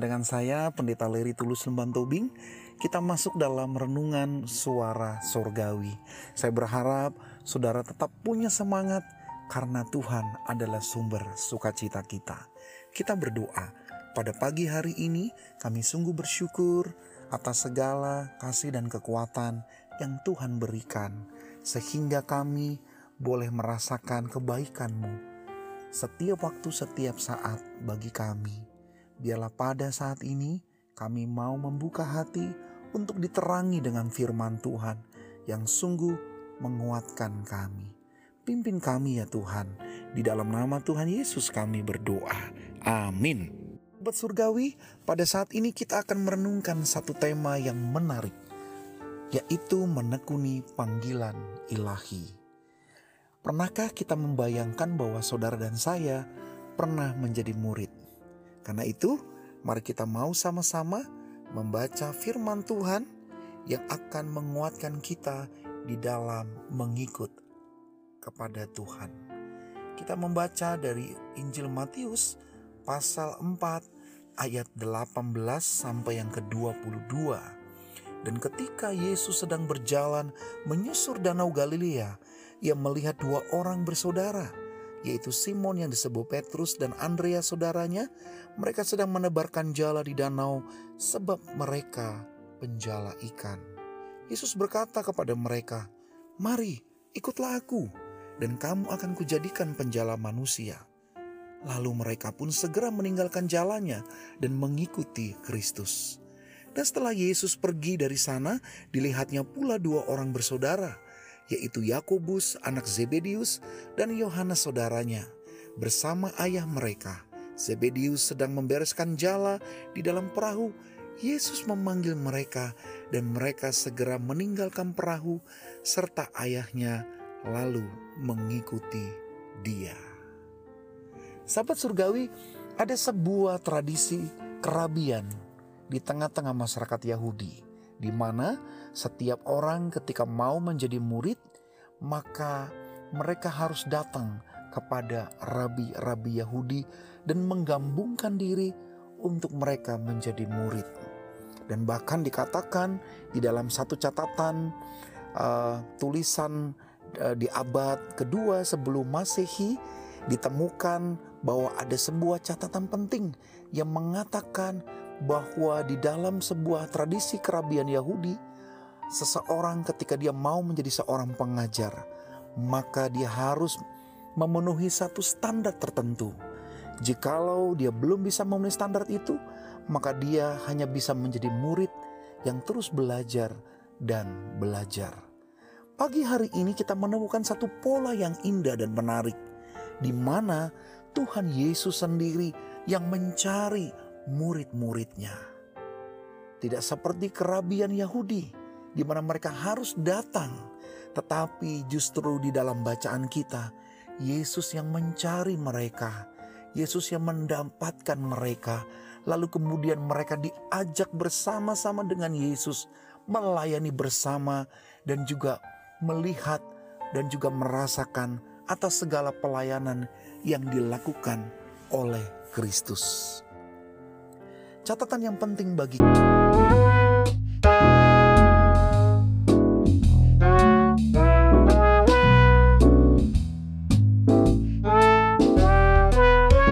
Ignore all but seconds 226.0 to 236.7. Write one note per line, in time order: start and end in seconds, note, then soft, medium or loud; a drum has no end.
226.00 226.50 E1 medium
226.00 226.67 G#3 medium
226.00 226.57 G#3 medium
226.00 226.67 B3 medium
226.00 226.68 D4 medium
226.00 226.68 E4 medium
226.00 226.68 F#4 medium
226.00 226.58 G#4 medium
226.15 closed hi-hat medium
226.53 226.69 F1 medium
226.53 226.72 A3 medium
226.53 226.74 A4 medium
226.53 open hi-hat soft
226.70 227.60 G#1 medium
226.70 227.26 B3 medium
226.70 227.27 B4 medium
226.70 open hi-hat soft
227.25 cross-stick medium
227.25 closed hi-hat soft
227.63 229.26 G#3 medium
227.63 229.27 G#4 loud
227.63 muted upright bass stroke soft
227.63 kick medium
227.63 ride medium
227.80 228.32 E1 medium
227.80 228.67 G#3 medium
227.80 228.68 B3 soft
227.80 228.68 D4 soft
227.80 228.68 E4 soft
227.80 228.68 F#4 medium
228.36 228.88 F1 medium
228.36 closed hi-hat medium
228.75 open hi-hat soft
228.91 229.81 G#1 medium
228.91 open hi-hat soft
229.47 229.82 G#3 medium
229.47 229.82 B3 medium
229.47 229.82 D4 medium
229.47 229.83 E4 medium
229.47 229.83 F#4 medium
229.47 cross-stick medium
229.47 closed hi-hat soft
229.85 230.01 F#1 medium
229.85 open hi-hat soft
230.02 230.54 E1 medium
230.02 open hi-hat soft
230.41 230.93 F#3 medium
230.41 230.93 F#4 loud
230.58 231.10 D2 medium
230.58 closed hi-hat medium
230.97 open hi-hat soft
231.14 232.21 B1 medium
231.14 231.61 E3 medium
231.14 231.62 E4 medium
231.14 open hi-hat soft
231.52 231.67 G#3 medium
231.52 231.67 B3 medium
231.52 231.67 D4 medium
231.52 231.68 E4 medium
231.52 231.68 F#4 medium
231.66 231.69 G3 medium
231.66 232.07 G#3 medium
231.66 231.70 G4 medium
231.66 232.08 G#4 medium
231.66 cross-stick medium
231.66 closed hi-hat medium
232.06 232.79 B3 medium
232.06 232.79 B4 loud
232.06 snare medium
232.06 ride medium
232.23 233.13 B1 medium
232.80 233.15 A3 medium
232.80 233.14 B3 medium
232.80 233.15 C#4 medium
232.80 233.15 D4 medium
232.80 233.15 F#4 medium
232.80 closed hi-hat medium
233.17 233.33 D2 medium
233.17 open hi-hat soft
233.34 233.86 E2 medium
233.34 open hi-hat soft
233.90 234.42 G#1 medium
233.90 cross-stick medium
233.90 closed hi-hat medium
234.27 234.44 A3 medium
234.27 234.44 B3 medium
234.27 234.44 C#4 medium
234.27 234.44 E4 medium
234.27 234.44 G4 medium
234.27 open hi-hat soft
234.45 235.35 A1 medium
234.45 open hi-hat soft
234.84 235.36 A3 medium
234.84 235.37 A4 loud
235.01 closed hi-hat medium
235.39 235.55 A3 medium
235.39 235.55 B3 soft
235.39 235.55 C#4 medium
235.39 235.55 E4 medium
235.39 235.56 G4 medium
235.39 muted upright bass stroke soft
235.39 snare soft
235.39 open hi-hat soft
235.56 236.63 E1 medium
235.56 236.08 G3 medium
235.56 236.09 G4 medium
235.56 snare soft
235.56 open hi-hat soft
235.95 kick medium
236.12 236.52 B3 medium
236.12 236.56 B4 loud
236.12 cross-stick medium
236.12 closed hi-hat medium
236.50 236.72 C#4 medium
236.50 kick medium
236.50 ride medium
236.54 236.72 C#5 loud
236.67 236.72 A1 medium
236.67 236.72 A3 soft
236.67 236.72 B3 soft
236.67 236.72 C#4 soft
236.67 236.72 E4 soft
236.67 236.72 G4 medium